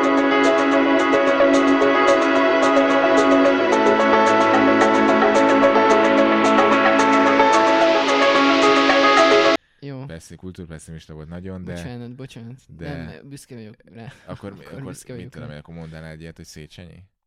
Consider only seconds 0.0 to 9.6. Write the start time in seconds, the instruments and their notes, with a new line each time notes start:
Already playing: grand piano C#4 E4 G#4 C#5, string section C#4 F#4 B4 E5, riser
0.03 synth arpeggio sound C#5, shaker
0.17 grand piano C#5, synth arpeggio sound C#5, shaker
0.31 grand piano G#4, synth arpeggio sound E5
0.44 grand piano E4, synth arpeggio sound G#4, shaker
0.58 grand piano C#4, synth arpeggio sound C#5, shaker
0.72 grand piano E4, synth arpeggio sound C#5, shaker
0.86 synth arpeggio sound C#5
0.99 grand piano G#4, synth arpeggio sound E5, shaker
1.13 synth arpeggio sound G#4, grand piano C#5, shaker
1.27 grand piano C#4, synth arpeggio sound C#5, shaker
1.40 grand piano E4, synth arpeggio sound C#5
1.54 grand piano G#4, synth arpeggio sound C#5, shaker
1.67 synth arpeggio sound E5, shaker
1.81 synth arpeggio sound G#4, grand piano C#5, shaker
1.95 grand piano G#4, synth arpeggio sound C#5
2.08 grand piano E4, synth arpeggio sound C#5, shaker
2.21 grand piano C#4, synth arpeggio sound C#5, shaker
2.35 grand piano E4, synth arpeggio sound E5, shaker
2.49 synth arpeggio sound G#4
2.62 grand piano G#4, synth arpeggio sound C#5, shaker
2.76 synth arpeggio sound C#5, grand piano C#5, shaker
2.90 grand piano C#4, synth arpeggio sound C#5, shaker
3.03 grand piano E4, synth arpeggio sound E5
3.17 grand piano G#4, synth arpeggio sound G#4, shaker
3.31 synth arpeggio sound C#5, shaker
3.44 string section A2, grand piano C#4, synth arpeggio sound C#5, shaker
3.58 grand piano E4, synth arpeggio sound C#5
3.72 grand piano A4, synth arpeggio sound E5, shaker
3.86 synth arpeggio sound G#4, shaker
3.99 synth arpeggio sound C#5, grand piano C#5, shaker
4.13 grand piano A4, synth arpeggio sound C#5
4.27 grand piano E4, synth arpeggio sound C#5, shaker
4.40 grand piano C#4, synth arpeggio sound E5, shaker
4.54 grand piano E4, synth arpeggio sound G#4, low woodblock, shaker
4.67 synth arpeggio sound C#5
4.81 grand piano A4, synth arpeggio sound C#5, low woodblock, shaker
4.94 grand piano C#5, synth arpeggio sound C#5, shaker
5.08 grand piano C#4, synth arpeggio sound E5, shaker
5.22 grand piano E4, synth arpeggio sound G#4, low woodblock
5.35 grand piano A4, synth arpeggio sound C#5, shaker
5.49 synth arpeggio sound C#5, shaker
5.62 grand piano C#5, synth arpeggio sound C#5, shaker
5.75 grand piano A4, synth arpeggio sound E5
5.90 grand piano E4, synth arpeggio sound G#4, shaker
6.03 grand piano C#4, synth arpeggio sound C#5, shaker
6.17 grand piano E4, synth arpeggio sound C#5, shaker
6.32 synth arpeggio sound C#5
6.44 grand piano A4, synth arpeggio sound E5, shaker
6.58 synth arpeggio sound G#4, grand piano C#5, low woodblock, shaker
6.71 grand piano C#4, synth arpeggio sound C#5, shaker
6.85 grand piano E4, synth arpeggio sound C#5, low woodblock
6.99 grand piano A4, synth arpeggio sound C#5, shaker
7.12 synth arpeggio sound E5, shaker
7.26 synth arpeggio sound G#4, grand piano C#5, shaker
7.39 grand piano A4, synth arpeggio sound C#5
7.53 grand piano E4, synth arpeggio sound C#5, shaker
7.66 grand piano C#4, synth arpeggio sound C#5, shaker
7.80 grand piano E4, synth arpeggio sound E5, shaker
7.95 synth arpeggio sound G#4
8.07 grand piano G#4, synth arpeggio sound C#5, shaker
8.21 grand piano C#5, synth arpeggio sound C#5, shaker
8.35 grand piano C#4, synth arpeggio sound C#5, shaker
8.49 grand piano E4, synth arpeggio sound E5
8.62 grand piano G#4, synth arpeggio sound G#4, shaker
8.76 synth arpeggio sound C#5, shaker
8.89 grand piano C#5, synth arpeggio sound C#5, low woodblock, shaker
9.03 grand piano G#4, synth arpeggio sound C#5
9.17 grand piano E4, synth arpeggio sound E5, low woodblock, shaker
9.31 grand piano C#4, synth arpeggio sound G#4, shaker
9.44 grand piano E4, synth arpeggio sound C#5, shaker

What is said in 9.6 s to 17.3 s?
jó. Persze, kultúrpesszimista volt nagyon, de Bocsánat, bocsánat. de- Nem, büszke vagyok rá. akkor, Akkor akkor, büszke mit vagyok tudom rá. én, akkor mondanál egy ilyet, hogy Széchenyi?